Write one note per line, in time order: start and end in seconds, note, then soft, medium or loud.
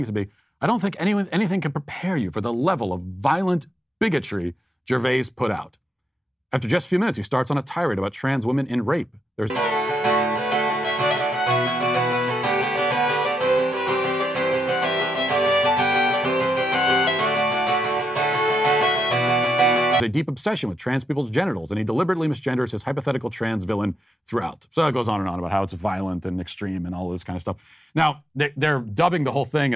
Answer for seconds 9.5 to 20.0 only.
9.55 9.87 A2 medium
9.55 9.87 D3 medium
9.55 9.88 A3 medium
9.55 9.89 F#4 medium
9.55 10.18 A4 medium
9.88 10.03 A2 medium
9.88 10.03 D3 medium
9.88 10.04 A3 medium
9.88 10.04 F#4 medium
10.04 10.34 A2 medium
10.04 10.36 D3 loud
10.04 10.36 A3 medium
10.04 10.37 F#4 loud
10.35 10.49 A2 medium
10.35 10.50 D3 medium
10.35 10.50 A3 medium
10.35 10.51 F#4 soft
10.35 10.54 B4 medium
10.51 10.67 A2 medium
10.51 10.68 D3 medium
10.51 10.69 A3 loud
10.51 10.69 F#4 medium
10.51 10.84 A4 medium
10.68 10.82 A2 medium
10.68 10.83 D3 soft
10.68 10.83 A3 medium
10.68 10.84 F#4 medium
10.83 10.97 A2 medium
10.83 10.98 D3 medium
10.83 10.98 A3 medium
10.83 10.98 F#4 medium
10.83 10.99 E5 medium
10.98 11.14 A2 medium
10.98 11.15 D3 medium
10.98 11.16 A3 medium
10.98 11.17 F#4 medium
10.98 11.12 D5 loud
11.11 11.22 E5 medium
11.15 11.30 A2 medium
11.15 11.31 D3 medium
11.15 11.32 A3 medium
11.15 11.32 F#4 medium
11.21 11.31 D5 medium
11.32 11.46 A2 medium
11.32 11.46 D3 soft
11.32 11.46 A3 medium
11.32 11.47 F#4 medium
11.32 11.52 F#5 medium
11.46 11.64 B2 medium
11.46 11.64 E3 medium
11.46 11.64 B3 medium
11.46 11.65 F#4 medium
11.50 11.80 E5 medium
11.65 11.79 B2 medium
11.65 11.79 E3 medium
11.65 11.80 B3 medium
11.65 11.81 F#4 medium
11.80 11.93 B2 medium
11.80 11.93 E3 medium
11.80 11.94 B3 medium
11.80 11.94 F#4 medium
11.80 11.98 D5 medium
11.94 12.09 B2 medium
11.94 12.10 E3 medium
11.94 12.11 B3 medium
11.94 12.11 F#4 medium
11.94 12.31 B4 loud
12.11 12.26 B2 medium
12.11 12.27 E3 medium
12.11 12.27 B3 medium
12.11 12.28 F#4 medium
12.27 12.43 B2 medium
12.27 12.43 E3 medium
12.27 12.42 B3 medium
12.27 12.43 F#4 medium
12.27 12.44 A4 medium
12.43 12.59 A2 medium
12.43 12.60 D3 medium
12.43 12.60 B3 medium
12.43 12.61 G4 medium
12.43 12.77 G4 medium
12.60 12.75 A2 medium
12.60 12.76 D3 medium
12.60 12.76 B3 medium
12.60 12.76 G4 medium
12.75 12.89 A2 medium
12.75 12.89 D3 medium
12.75 12.90 B3 medium
12.75 12.89 G4 medium
12.75 12.93 D5 loud
12.90 13.06 A2 medium
12.90 13.07 D3 medium
12.90 13.08 B3 medium
12.90 13.08 G4 medium
12.90 13.27 B4 loud
13.08 13.22 A2 medium
13.08 13.23 D3 medium
13.08 13.23 B3 medium
13.08 13.24 G4 medium
13.23 13.39 A2 soft
13.23 13.39 D3 soft
13.23 13.39 B3 medium
13.23 13.40 G4 medium
13.23 13.38 D5 medium
13.39 13.55 G2 medium
13.39 13.56 E3 medium
13.39 13.57 C4 medium
13.39 13.57 G4 medium
13.39 13.69 C5 medium
13.56 13.71 G2 medium
13.56 13.72 E3 medium
13.56 13.72 C4 medium
13.56 13.72 G4 medium
13.72 13.86 G2 medium
13.72 13.86 E3 medium
13.72 13.87 C4 medium
13.72 13.87 G4 medium
13.72 13.89 B4 medium
13.87 14.02 G2 medium
13.87 14.02 E3 medium
13.87 14.03 C4 loud
13.87 14.22 G4 loud
13.87 14.04 G4 medium
14.03 14.18 G2 medium
14.03 14.18 E3 medium
14.03 14.19 C4 medium
14.03 14.20 G4 medium
14.19 14.34 G2 soft
14.19 14.34 E3 soft
14.19 14.35 C4 medium
14.19 14.35 G4 medium
14.19 14.35 D5 medium
14.35 14.51 G2 medium
14.35 14.52 E3 medium
14.35 14.52 C4 medium
14.35 14.52 G4 medium
14.35 14.70 C5 medium
14.52 14.66 G2 medium
14.52 14.67 E3 medium
14.52 14.67 C4 medium
14.52 14.67 G4 medium
14.67 14.80 G2 medium
14.67 14.81 E3 medium
14.67 14.81 C4 medium
14.67 14.81 G4 medium
14.67 14.86 F#5 medium
14.82 14.98 G2 medium
14.82 14.99 E3 medium
14.82 14.99 C4 medium
14.82 14.99 G4 medium
14.82 15.15 E5 loud
15.00 15.13 G2 medium
15.00 15.13 E3 medium
15.00 15.14 C4 medium
15.00 15.15 G4 medium
15.14 15.27 G2 medium
15.14 15.29 E3 soft
15.14 15.29 C4 medium
15.14 15.29 G4 soft
15.14 15.29 E5 medium
15.28 15.45 G2 medium
15.28 15.45 D3 medium
15.28 15.46 B3 medium
15.28 15.47 G4 medium
15.33 15.67 D5 loud
15.46 15.61 G2 medium
15.46 15.62 D3 medium
15.46 15.62 B3 medium
15.46 15.63 G4 medium
15.62 15.76 G2 medium
15.62 15.76 D3 medium
15.62 15.77 B3 medium
15.62 15.77 G4 medium
15.62 15.81 A5 medium
15.77 15.91 G2 medium
15.77 15.92 D3 medium
15.77 15.93 B3 medium
15.77 15.94 G4 medium
15.77 16.15 G5 loud
15.93 16.07 G2 medium
15.93 16.08 D3 medium
15.93 16.09 B3 medium
15.93 16.10 G4 medium
16.08 16.22 G2 medium
16.08 16.23 D3 medium
16.08 16.24 B3 soft
16.08 16.24 G4 medium
16.14 16.27 D5 medium
16.23 16.39 G2 medium
16.23 16.39 E3 medium
16.23 16.39 C4 medium
16.23 16.40 G4 loud
16.28 16.59 C5 loud
16.40 16.55 G2 medium
16.40 16.55 E3 medium
16.40 16.56 C4 medium
16.40 16.57 G4 medium
16.56 16.70 G2 medium
16.56 16.70 E3 medium
16.56 16.71 C4 medium
16.56 16.71 G4 medium
16.56 16.75 G5 loud
16.71 16.86 G2 medium
16.71 16.87 E3 medium
16.71 16.88 C4 medium
16.71 16.88 G4 medium
16.71 17.08 F#5 loud
16.87 17.02 G2 medium
16.87 17.03 E3 medium
16.87 17.03 C4 medium
16.87 17.03 G4 medium
17.03 17.18 G2 medium
17.03 17.18 E3 medium
17.03 17.19 C4 medium
17.03 17.20 G4 medium
17.03 17.21 E5 medium
17.18 17.34 A2 medium
17.18 17.34 D3 medium
17.18 17.35 A3 medium
17.18 17.36 F#4 medium
17.24 17.98 D5 medium
17.35 17.50 A2 medium
17.35 17.50 D3 medium
17.35 17.51 A3 medium
17.35 17.51 F#4 medium
17.51 17.66 A2 medium
17.51 17.66 D3 medium
17.51 17.67 A3 medium
17.51 17.67 F#4 medium
17.67 17.83 A2 loud
17.67 17.84 D3 medium
17.67 17.84 A3 medium
17.67 17.85 F#4 loud
17.84 17.98 A2 medium
17.84 17.99 D3 medium
17.84 17.99 A3 medium
17.84 18.01 F#4 medium
17.99 18.14 A2 soft
17.99 18.14 D3 soft
17.99 18.15 A3 medium
17.99 18.15 F#4 medium
18.15 18.32 A2 medium
18.15 18.32 D3 medium
18.15 18.33 A3 medium
18.15 18.33 F#4 medium
18.15 18.84 A4 loud
18.33 18.47 A2 medium
18.33 18.48 D3 medium
18.33 18.48 A3 medium
18.33 18.49 F#4 medium
18.48 18.63 A2 medium
18.48 18.63 D3 medium
18.48 18.63 A3 medium
18.48 18.64 F#4 medium
18.64 18.79 A2 medium
18.64 18.80 D3 medium
18.64 18.80 A3 loud
18.64 18.81 F#4 medium
18.80 18.94 A2 medium
18.80 18.94 D3 medium
18.80 18.96 A3 medium
18.80 18.95 F#4 medium
18.80 19.13 E5 loud
18.95 19.10 A2 medium
18.95 19.11 D3 medium
18.95 19.11 A3 medium
18.95 19.11 F#4 soft
19.10 19.26 B2 medium
19.10 19.27 E3 medium
19.10 19.27 B3 medium
19.10 19.28 F#4 loud
19.10 19.95 D5 loud
19.28 19.42 B2 medium
19.28 19.43 E3 medium
19.28 19.43 B3 medium
19.28 19.43 F#4 medium
19.43 19.57 B2 medium
19.43 19.58 E3 medium
19.43 19.58 B3 medium
19.43 19.58 F#4 medium
19.58 19.74 B2 medium
19.58 19.75 E3 medium
19.58 19.75 B3 loud
19.58 19.76 F#4 loud
19.75 19.89 B2 medium
19.75 19.90 E3 medium
19.75 19.90 B3 medium
19.75 19.91 F#4 medium
19.91 20.00 B2 medium
19.91 20.00 E3 medium
19.91 20.00 B3 medium
19.91 20.00 F#4 medium
19.91 20.00 E5 loud